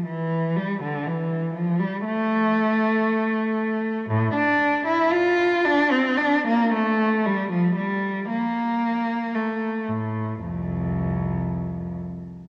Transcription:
X:1
M:4/4
L:1/16
Q:1/4=57
K:F
V:1 name="Cello" clef=bass
E,2 G, D, E,2 F, G, A,8 | A,, D2 E F2 D C D B, A,2 G, F, G,2 | B,4 A,2 A,,2 [C,,F,,]6 z2 |]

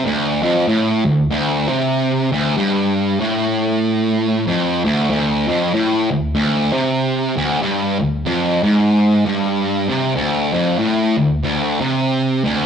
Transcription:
X:1
M:4/4
L:1/8
Q:"Swing" 1/4=95
K:Dm
V:1 name="Distorted electric guitar" clef=bass
D,, F,, A,, D,, D,, C,2 D,, | G,,2 A,,4 F,, D,, | D,, F,, A,, D,, D,, C,2 D,, | G,, D,, F,, ^G,,2 =G,,2 C, |
D,, F,, A,, D,, D,, C,2 D,, |]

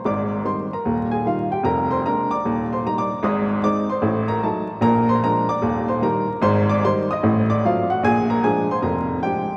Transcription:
X:1
M:4/4
L:1/16
Q:"Swing" 1/4=150
K:Eb
V:1 name="Upright piano"
[dd']4 [cc']2 [Bb]4 [Aa]2 [Ff]2 [Gg]2 | [Bb]2 [cc']2 [Bb]2 [dd']4 [cc']2 b [dd']3 | [ee']4 [dd']2 [cc']4 [Bb]2 [=A=a]2 z2 | [Bb]2 [cc']2 [Bb]2 [dd']4 [cc']2 [Bb]4 |
[cc']2 [dd']2 [cc']2 [ee']4 [dd']2 [Ff]2 [^F^f]2 | [Aa]2 [Bb]2 [Aa]2 [cc']2 [Bb]4 [Gg]4 |]
V:2 name="Upright piano" clef=bass
[A,,,A,,]4 [E,G,C]4 [E,,,E,,]4 [E,G,E]4 | [F,,,F,,]4 [A,B,D]4 [E,,,E,,]4 [G,B,E]4 | [A,,,A,,]4 [A,CE]4 [=A,,,=A,,]4 [^F,=A,E]4 | [B,,,B,,]4 [F,A,D]4 [E,,,E,,]4 [E,G,E]4 |
[A,,,A,,]4 [E,G,E]4 [=A,,,=A,,]4 [^F,=A,C]4 | [B,,,B,,]4 [F,A,D]4 [F,,,F,,]4 [F,A,D]4 |]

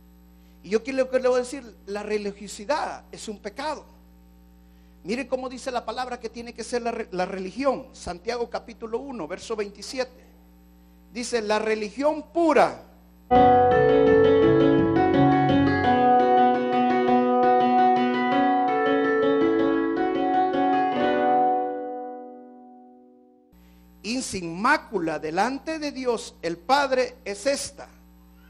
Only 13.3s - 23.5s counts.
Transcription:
X:1
M:7/4
L:1/8
Q:1/4=168
K:Bdor
V:1 name="Qanun"
C2 A C A C E C2 F C F C G | B,2 F B, F B, F B,2 F B, F B, B | C2 A C A C E C2 F C F C G | [B,DFB]12- [B,DFB]2 |]
V:2 name="Upright bass" clef=bass
F,,,2 C,,2 F,,,2 C,,2 F,,,2 C,,2 F,,,2 | z12 z2 | z12 z2 | z12 z2 |]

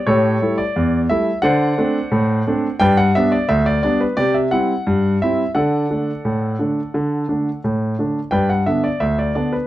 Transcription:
X:1
M:2/4
L:1/16
Q:1/4=87
K:G
V:1 name="Grand piano"
[GA^c]3 d3 e2 | [cdf]8 | [Bdg] f e d e d d B | [Gd] e f4 e2 |
[Adf]8- | [Adf]4 z4 | [Bdg] f e d e d d B |]
V:2 name="Grand piano"
A,,2 [G,A,E]2 E,,2 [G,A,E]2 | D,2 [A,CD]2 A,,2 [A,CD]2 | G,,2 [G,B,D]2 D,,2 [G,B,D]2 | C,2 [G,CE]2 G,,2 [G,CE]2 |
D,2 [D,A,D]2 A,,2 [D,A,D]2 | D,2 [D,A,D]2 A,,2 [D,A,D]2 | G,,2 [D,B,D]2 D,,2 [D,B,D]2 |]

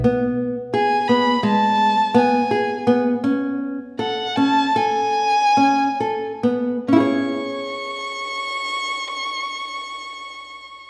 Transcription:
X:1
M:9/8
L:1/8
Q:3/8=50
K:Alyd
V:1 name="Violin"
z2 g b a2 g2 z | z2 f a g4 z | c'8- c' |]
V:2 name="Nylon-string guitar"
B,2 G B, G,2 B, G B, | C2 A C A2 C A B, | [CEGc]8- [CEGc] |]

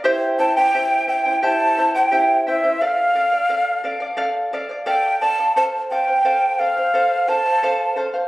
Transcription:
X:1
M:4/4
L:1/16
Q:1/4=87
K:Dm
V:1 name="Quena"
z2 a g3 g2 a3 g3 e2 | f8 z4 g2 a2 | a2 g4 f4 a4 z2 |]
V:2 name="Charango"
[EGceg]2 [Eceg] [Ecg] [EGceg]2 [Eceg] [Ecg] [EGceg]2 [Eceg] [Ecg] [EGceg]2 [Eceg] [Ecg] | [Adf]2 [Adf] [df] [Adf]2 [Adf] [df] [Adf]2 [Adf] [df] [Adf]2 [Adf] [df] | [Acf]2 [Acf] [cf] [Acf]2 [Acf] [cf] [Acf]2 [Acf] [cf] [Acf]2 [Acf] [cf] |]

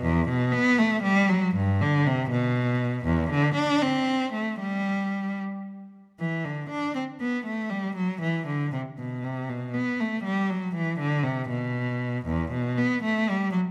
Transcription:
X:1
M:6/8
L:1/8
Q:3/8=79
K:Bphr
V:1 name="Cello" clef=bass
E,, B,, B, A, G, F, | G,, D, C, B,,3 | E,, D, D C2 A, | G,3 z3 |
E, D, D C B, A, | G, F, E, D, C, B,, | C, B,, B, A, G, F, | E, D, C, B,,3 |
E,, B,, B, A, G, F, |]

